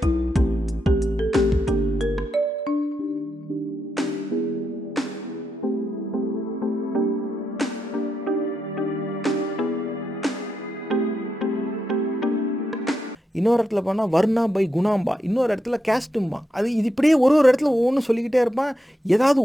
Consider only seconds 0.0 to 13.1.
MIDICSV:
0, 0, Header, 1, 6, 480
1, 0, Start_track
1, 0, Tempo, 659341
1, 259, Time_signature, 4, 2, 24, 8
1, 9572, End_track
2, 0, Start_track
2, 0, Title_t, "Marimba"
2, 0, Program_c, 0, 12
2, 20, Note_on_c, 0, 64, 80
2, 121, Note_off_c, 0, 64, 0
2, 627, Note_on_c, 0, 67, 77
2, 717, Note_off_c, 0, 67, 0
2, 868, Note_on_c, 0, 69, 75
2, 957, Note_off_c, 0, 69, 0
2, 980, Note_on_c, 0, 67, 85
2, 1081, Note_off_c, 0, 67, 0
2, 1462, Note_on_c, 0, 70, 76
2, 1562, Note_off_c, 0, 70, 0
2, 1702, Note_on_c, 0, 74, 86
2, 1802, Note_off_c, 0, 74, 0
2, 1941, Note_on_c, 0, 62, 81
2, 2042, Note_off_c, 0, 62, 0
2, 9572, End_track
3, 0, Start_track
3, 0, Title_t, "Synth pluck"
3, 0, Program_c, 1, 84
3, 0, Note_on_c, 1, 59, 94
3, 0, Note_on_c, 1, 64, 89
3, 0, Note_on_c, 1, 68, 103
3, 186, Note_off_c, 1, 59, 0
3, 187, Note_off_c, 1, 64, 0
3, 188, Note_off_c, 1, 68, 0
3, 258, Note_on_c, 1, 57, 96
3, 261, Note_on_c, 1, 60, 89
3, 264, Note_on_c, 1, 67, 102
3, 403, Note_off_c, 1, 57, 0
3, 404, Note_off_c, 1, 60, 0
3, 406, Note_off_c, 1, 67, 0
3, 625, Note_on_c, 1, 57, 79
3, 628, Note_on_c, 1, 60, 73
3, 630, Note_on_c, 1, 67, 90
3, 952, Note_off_c, 1, 57, 0
3, 953, Note_off_c, 1, 60, 0
3, 954, Note_off_c, 1, 67, 0
3, 980, Note_on_c, 1, 57, 81
3, 981, Note_on_c, 1, 60, 72
3, 983, Note_on_c, 1, 67, 90
3, 1201, Note_off_c, 1, 57, 0
3, 1202, Note_off_c, 1, 60, 0
3, 1203, Note_off_c, 1, 67, 0
3, 1217, Note_on_c, 1, 58, 91
3, 1220, Note_on_c, 1, 62, 85
3, 1222, Note_on_c, 1, 67, 104
3, 1698, Note_off_c, 1, 58, 0
3, 1700, Note_off_c, 1, 62, 0
3, 1701, Note_off_c, 1, 67, 0
3, 2178, Note_on_c, 1, 62, 91
3, 2180, Note_on_c, 1, 63, 82
3, 2183, Note_on_c, 1, 67, 104
3, 2323, Note_off_c, 1, 62, 0
3, 2324, Note_off_c, 1, 63, 0
3, 2325, Note_off_c, 1, 67, 0
3, 2545, Note_on_c, 1, 62, 77
3, 2548, Note_on_c, 1, 63, 71
3, 2550, Note_on_c, 1, 67, 88
3, 2871, Note_off_c, 1, 62, 0
3, 2873, Note_off_c, 1, 63, 0
3, 2874, Note_off_c, 1, 67, 0
3, 2898, Note_on_c, 1, 62, 77
3, 2900, Note_on_c, 1, 63, 71
3, 2902, Note_on_c, 1, 67, 84
3, 3121, Note_off_c, 1, 62, 0
3, 3122, Note_off_c, 1, 63, 0
3, 3123, Note_off_c, 1, 67, 0
3, 3137, Note_on_c, 1, 59, 92
3, 3140, Note_on_c, 1, 64, 85
3, 3142, Note_on_c, 1, 68, 97
3, 4026, Note_off_c, 1, 59, 0
3, 4028, Note_off_c, 1, 64, 0
3, 4029, Note_off_c, 1, 68, 0
3, 4097, Note_on_c, 1, 57, 91
3, 4100, Note_on_c, 1, 60, 84
3, 4102, Note_on_c, 1, 67, 99
3, 4242, Note_off_c, 1, 57, 0
3, 4244, Note_off_c, 1, 60, 0
3, 4244, Note_off_c, 1, 67, 0
3, 4465, Note_on_c, 1, 57, 79
3, 4467, Note_on_c, 1, 60, 72
3, 4470, Note_on_c, 1, 67, 86
3, 4792, Note_off_c, 1, 57, 0
3, 4793, Note_off_c, 1, 60, 0
3, 4794, Note_off_c, 1, 67, 0
3, 4817, Note_on_c, 1, 57, 78
3, 4818, Note_on_c, 1, 60, 74
3, 4820, Note_on_c, 1, 67, 87
3, 5040, Note_off_c, 1, 57, 0
3, 5041, Note_off_c, 1, 60, 0
3, 5042, Note_off_c, 1, 67, 0
3, 5057, Note_on_c, 1, 58, 92
3, 5059, Note_on_c, 1, 62, 80
3, 5062, Note_on_c, 1, 67, 102
3, 5724, Note_off_c, 1, 58, 0
3, 5725, Note_off_c, 1, 62, 0
3, 5727, Note_off_c, 1, 67, 0
3, 5777, Note_on_c, 1, 58, 69
3, 5780, Note_on_c, 1, 62, 68
3, 5783, Note_on_c, 1, 67, 79
3, 5922, Note_off_c, 1, 58, 0
3, 5924, Note_off_c, 1, 62, 0
3, 5925, Note_off_c, 1, 67, 0
3, 6017, Note_on_c, 1, 62, 92
3, 6019, Note_on_c, 1, 63, 82
3, 6021, Note_on_c, 1, 67, 99
3, 6162, Note_off_c, 1, 62, 0
3, 6163, Note_off_c, 1, 63, 0
3, 6164, Note_off_c, 1, 67, 0
3, 6385, Note_on_c, 1, 62, 76
3, 6387, Note_on_c, 1, 63, 68
3, 6389, Note_on_c, 1, 67, 89
3, 6711, Note_off_c, 1, 62, 0
3, 6712, Note_off_c, 1, 63, 0
3, 6714, Note_off_c, 1, 67, 0
3, 6739, Note_on_c, 1, 62, 79
3, 6741, Note_on_c, 1, 63, 72
3, 6743, Note_on_c, 1, 67, 90
3, 6961, Note_off_c, 1, 62, 0
3, 6962, Note_off_c, 1, 63, 0
3, 6963, Note_off_c, 1, 67, 0
3, 6978, Note_on_c, 1, 59, 89
3, 6980, Note_on_c, 1, 64, 82
3, 6982, Note_on_c, 1, 68, 104
3, 7867, Note_off_c, 1, 59, 0
3, 7867, Note_off_c, 1, 64, 0
3, 7868, Note_off_c, 1, 68, 0
3, 7938, Note_on_c, 1, 57, 92
3, 7940, Note_on_c, 1, 60, 82
3, 7942, Note_on_c, 1, 67, 104
3, 8082, Note_off_c, 1, 57, 0
3, 8084, Note_off_c, 1, 60, 0
3, 8085, Note_off_c, 1, 67, 0
3, 8306, Note_on_c, 1, 57, 79
3, 8308, Note_on_c, 1, 60, 74
3, 8310, Note_on_c, 1, 67, 89
3, 8632, Note_off_c, 1, 57, 0
3, 8633, Note_off_c, 1, 60, 0
3, 8634, Note_off_c, 1, 67, 0
3, 8659, Note_on_c, 1, 57, 79
3, 8661, Note_on_c, 1, 60, 75
3, 8663, Note_on_c, 1, 67, 91
3, 8881, Note_off_c, 1, 57, 0
3, 8882, Note_off_c, 1, 60, 0
3, 8883, Note_off_c, 1, 67, 0
3, 8897, Note_on_c, 1, 58, 92
3, 8900, Note_on_c, 1, 62, 87
3, 8902, Note_on_c, 1, 67, 106
3, 9564, Note_off_c, 1, 58, 0
3, 9565, Note_off_c, 1, 62, 0
3, 9566, Note_off_c, 1, 67, 0
3, 9572, End_track
4, 0, Start_track
4, 0, Title_t, "Ambient pad"
4, 0, Program_c, 2, 92
4, 2179, Note_on_c, 2, 55, 72
4, 2179, Note_on_c, 2, 58, 72
4, 2180, Note_on_c, 2, 51, 77
4, 2180, Note_on_c, 2, 67, 89
4, 2180, Note_on_c, 2, 74, 70
4, 3130, Note_off_c, 2, 51, 0
4, 3130, Note_off_c, 2, 55, 0
4, 3130, Note_off_c, 2, 58, 0
4, 3130, Note_off_c, 2, 67, 0
4, 3130, Note_off_c, 2, 74, 0
4, 3141, Note_on_c, 2, 64, 73
4, 3142, Note_on_c, 2, 59, 74
4, 3142, Note_on_c, 2, 68, 89
4, 4091, Note_off_c, 2, 59, 0
4, 4091, Note_off_c, 2, 68, 0
4, 4099, Note_on_c, 2, 55, 74
4, 4099, Note_on_c, 2, 60, 70
4, 4099, Note_on_c, 2, 69, 82
4, 4100, Note_on_c, 2, 57, 71
4, 5041, Note_off_c, 2, 64, 0
4, 5050, Note_off_c, 2, 55, 0
4, 5050, Note_off_c, 2, 57, 0
4, 5050, Note_off_c, 2, 60, 0
4, 5050, Note_off_c, 2, 69, 0
4, 5059, Note_on_c, 2, 67, 91
4, 5059, Note_on_c, 2, 74, 74
4, 5060, Note_on_c, 2, 58, 77
4, 6010, Note_off_c, 2, 58, 0
4, 6020, Note_on_c, 2, 55, 71
4, 6020, Note_on_c, 2, 58, 70
4, 6021, Note_on_c, 2, 51, 75
4, 6960, Note_off_c, 2, 67, 0
4, 6960, Note_off_c, 2, 74, 0
4, 6970, Note_off_c, 2, 51, 0
4, 6970, Note_off_c, 2, 55, 0
4, 6970, Note_off_c, 2, 58, 0
4, 6978, Note_on_c, 2, 59, 81
4, 6978, Note_on_c, 2, 68, 88
4, 6979, Note_on_c, 2, 64, 78
4, 7929, Note_off_c, 2, 59, 0
4, 7929, Note_off_c, 2, 68, 0
4, 7939, Note_on_c, 2, 55, 76
4, 7939, Note_on_c, 2, 57, 70
4, 7939, Note_on_c, 2, 60, 67
4, 7939, Note_on_c, 2, 69, 86
4, 8880, Note_off_c, 2, 64, 0
4, 8889, Note_off_c, 2, 57, 0
4, 8889, Note_off_c, 2, 60, 0
4, 8890, Note_off_c, 2, 55, 0
4, 8890, Note_off_c, 2, 69, 0
4, 8899, Note_on_c, 2, 58, 77
4, 8900, Note_on_c, 2, 62, 73
4, 8900, Note_on_c, 2, 67, 87
4, 9572, Note_off_c, 2, 58, 0
4, 9572, Note_off_c, 2, 62, 0
4, 9572, Note_off_c, 2, 67, 0
4, 9572, End_track
5, 0, Start_track
5, 0, Title_t, "808-style bass"
5, 0, Program_c, 3, 38
5, 18, Note_on_c, 3, 35, 98
5, 226, Note_off_c, 3, 35, 0
5, 260, Note_on_c, 3, 33, 115
5, 577, Note_off_c, 3, 33, 0
5, 627, Note_on_c, 3, 33, 103
5, 932, Note_off_c, 3, 33, 0
5, 981, Note_on_c, 3, 33, 92
5, 1187, Note_off_c, 3, 33, 0
5, 1221, Note_on_c, 3, 31, 107
5, 1635, Note_off_c, 3, 31, 0
5, 9572, End_track
6, 0, Start_track
6, 0, Title_t, "Drums"
6, 17, Note_on_c, 9, 42, 59
6, 19, Note_on_c, 9, 36, 93
6, 90, Note_off_c, 9, 42, 0
6, 91, Note_off_c, 9, 36, 0
6, 259, Note_on_c, 9, 36, 104
6, 259, Note_on_c, 9, 42, 73
6, 332, Note_off_c, 9, 36, 0
6, 332, Note_off_c, 9, 42, 0
6, 498, Note_on_c, 9, 42, 58
6, 571, Note_off_c, 9, 42, 0
6, 627, Note_on_c, 9, 36, 88
6, 699, Note_off_c, 9, 36, 0
6, 742, Note_on_c, 9, 42, 76
6, 815, Note_off_c, 9, 42, 0
6, 974, Note_on_c, 9, 39, 88
6, 978, Note_on_c, 9, 38, 114
6, 981, Note_on_c, 9, 42, 54
6, 1047, Note_off_c, 9, 39, 0
6, 1051, Note_off_c, 9, 38, 0
6, 1054, Note_off_c, 9, 42, 0
6, 1107, Note_on_c, 9, 36, 90
6, 1180, Note_off_c, 9, 36, 0
6, 1220, Note_on_c, 9, 42, 62
6, 1293, Note_off_c, 9, 42, 0
6, 1462, Note_on_c, 9, 42, 51
6, 1534, Note_off_c, 9, 42, 0
6, 1587, Note_on_c, 9, 37, 99
6, 1660, Note_off_c, 9, 37, 0
6, 2894, Note_on_c, 9, 39, 88
6, 2898, Note_on_c, 9, 38, 105
6, 2967, Note_off_c, 9, 39, 0
6, 2971, Note_off_c, 9, 38, 0
6, 3615, Note_on_c, 9, 39, 88
6, 3619, Note_on_c, 9, 38, 114
6, 3688, Note_off_c, 9, 39, 0
6, 3692, Note_off_c, 9, 38, 0
6, 5535, Note_on_c, 9, 39, 92
6, 5539, Note_on_c, 9, 38, 114
6, 5607, Note_off_c, 9, 39, 0
6, 5611, Note_off_c, 9, 38, 0
6, 6732, Note_on_c, 9, 39, 85
6, 6736, Note_on_c, 9, 38, 104
6, 6805, Note_off_c, 9, 39, 0
6, 6809, Note_off_c, 9, 38, 0
6, 7454, Note_on_c, 9, 39, 88
6, 7458, Note_on_c, 9, 38, 110
6, 7526, Note_off_c, 9, 39, 0
6, 7531, Note_off_c, 9, 38, 0
6, 9267, Note_on_c, 9, 37, 96
6, 9340, Note_off_c, 9, 37, 0
6, 9375, Note_on_c, 9, 39, 91
6, 9379, Note_on_c, 9, 38, 113
6, 9448, Note_off_c, 9, 39, 0
6, 9452, Note_off_c, 9, 38, 0
6, 9572, End_track
0, 0, End_of_file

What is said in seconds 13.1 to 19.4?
இன்னொரு இடத்துல போனால் வர்ணா பை குணாம்பா. இன்னொரு இடத்துல கேஸ்டும்பா. அது இது இப்படியே ஒரு ஒரு இடத்துல ஒவ்வொன்றும் சொல்லிக்கிட்டே இருப்பான். ஏதாவது